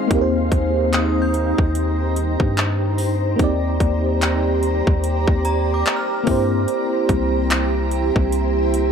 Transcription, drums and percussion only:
0.11 kick, closed hi-hat
0.52 kick, closed hi-hat
0.93 clap, closed hi-hat
1.34 closed hi-hat
1.58 kick
1.75 closed hi-hat
2.16 closed hi-hat
2.40 kick
2.57 clap, closed hi-hat
2.98 open hi-hat
3.39 kick, closed hi-hat
3.80 kick, closed hi-hat
4.22 clap, closed hi-hat
4.63 closed hi-hat
4.87 kick
5.04 closed hi-hat
5.28 kick
5.45 closed hi-hat
5.86 clap, closed hi-hat
6.27 kick, open hi-hat
6.68 closed hi-hat
7.09 kick, closed hi-hat
7.50 clap, closed hi-hat
7.91 closed hi-hat
8.16 kick
8.32 closed hi-hat
8.74 closed hi-hat

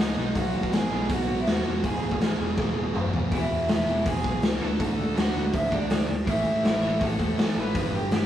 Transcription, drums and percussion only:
0.35 kick, open hi-hat
0.63 kick
0.73 snare, open hi-hat
1.09 kick, open hi-hat
1.47 snare, open hi-hat
1.84 kick, open hi-hat
2.11 kick
2.21 snare, open hi-hat
2.58 kick, snare
2.96 mid tom
3.13 floor tom
3.32 kick, open hi-hat
3.68 snare, open hi-hat
4.06 kick, open hi-hat
4.24 kick
4.42 snare, open hi-hat
4.80 kick, open hi-hat
5.17 snare, open hi-hat
5.53 kick, open hi-hat
5.72 kick
5.90 snare, open hi-hat
6.27 kick, open hi-hat
6.64 snare, open hi-hat
7.01 kick, open hi-hat
7.19 kick
7.38 snare, open hi-hat
7.75 kick, open hi-hat
8.11 snare, open hi-hat

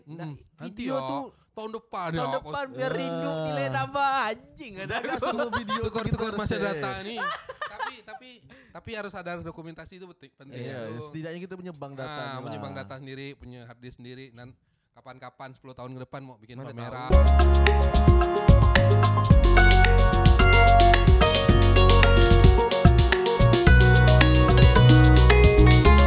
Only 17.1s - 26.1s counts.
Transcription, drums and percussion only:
17.13 shaker
17.26 shaker
17.39 low woodblock, shaker
17.54 shaker
17.67 finger snap, shaker
17.81 shaker
17.95 shaker
18.07 kick, shaker
18.21 low woodblock, shaker
18.36 shaker
18.48 kick, shaker
18.62 kick, shaker
18.75 finger snap, shaker
18.90 shaker
19.03 low woodblock, shaker
19.24 shaker
19.30 kick, shaker
19.44 open hi-hat, shaker
19.49 shaker
19.54 low woodblock, shaker
19.58 shaker
19.63 shaker
19.67 open hi-hat, shaker
19.72 shaker
19.85 finger snap, shaker
19.98 open hi-hat, shaker
20.13 shaker
20.25 kick, open hi-hat, shaker
20.39 low woodblock, shaker
20.53 open hi-hat, shaker
20.67 shaker
20.80 open hi-hat, shaker
20.94 finger snap, shaker
21.07 kick, open hi-hat
21.21 low woodblock, shaker
21.25 shaker
21.29 shaker
21.32 open hi-hat, shaker
21.35 shaker
21.39 shaker
21.42 shaker
21.46 shaker
21.49 shaker
21.62 open hi-hat, shaker
21.76 shaker
21.89 open hi-hat, shaker
22.03 finger snap, low woodblock, shaker
22.17 open hi-hat, shaker
22.21 open hi-hat
22.26 open hi-hat
22.30 open hi-hat, shaker
22.35 open hi-hat
22.39 open hi-hat
22.44 kick, open hi-hat, shaker
22.58 shaker
22.71 open hi-hat, shaker
22.85 kick, low woodblock, shaker
22.98 kick, open hi-hat, shaker
23.12 finger snap, shaker
23.26 open hi-hat, shaker
23.40 shaker
23.53 open hi-hat, shaker
23.67 kick, low woodblock, shaker
23.81 open hi-hat, shaker
23.95 shaker
24.08 open hi-hat, shaker
24.21 finger snap, shaker
24.35 open hi-hat, shaker
24.48 low woodblock, shaker
24.62 kick, open hi-hat, shaker
24.77 shaker
24.89 open hi-hat, shaker
24.94 shaker
24.97 shaker
25.00 shaker
25.04 shaker
25.16 open hi-hat, shaker
25.30 finger snap, low woodblock, shaker
25.44 kick, open hi-hat
25.58 shaker
25.71 open hi-hat, shaker
25.85 shaker
25.98 open hi-hat, shaker

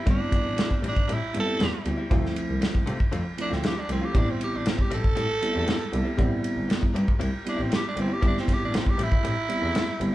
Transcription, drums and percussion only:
0.07 kick, ride bell
0.32 kick, ride bell
0.58 snare, ride bell
0.71 kick
0.84 ride bell
0.96 kick
1.09 ride bell
1.34 ride bell
1.60 snare, ride bell
1.86 ride bell
2.11 kick, ride bell
2.26 snare
2.36 ride bell
2.62 snare, ride bell
2.75 kick
2.87 ride bell
3.00 kick
3.12 ride bell
3.38 ride bell
3.52 snare
3.64 snare, ride bell
3.89 ride bell
4.15 kick, ride bell
4.41 ride bell
4.66 snare, ride bell
4.79 kick
4.91 ride bell
5.04 kick
5.17 ride bell
5.43 ride bell
5.68 snare, ride bell
5.93 ride bell
6.19 kick, ride bell
6.44 ride bell
6.70 snare, ride bell
6.83 kick
6.96 ride bell
7.08 kick
7.21 ride bell
7.47 ride bell
7.72 snare, ride bell
7.97 ride bell
8.23 kick, ride bell
8.37 snare
8.48 kick, snare, ride bell
8.74 snare, ride bell
8.86 kick
8.99 ride bell
9.12 kick
9.25 ride bell
9.50 ride bell
9.75 snare, ride bell
10.01 ride bell

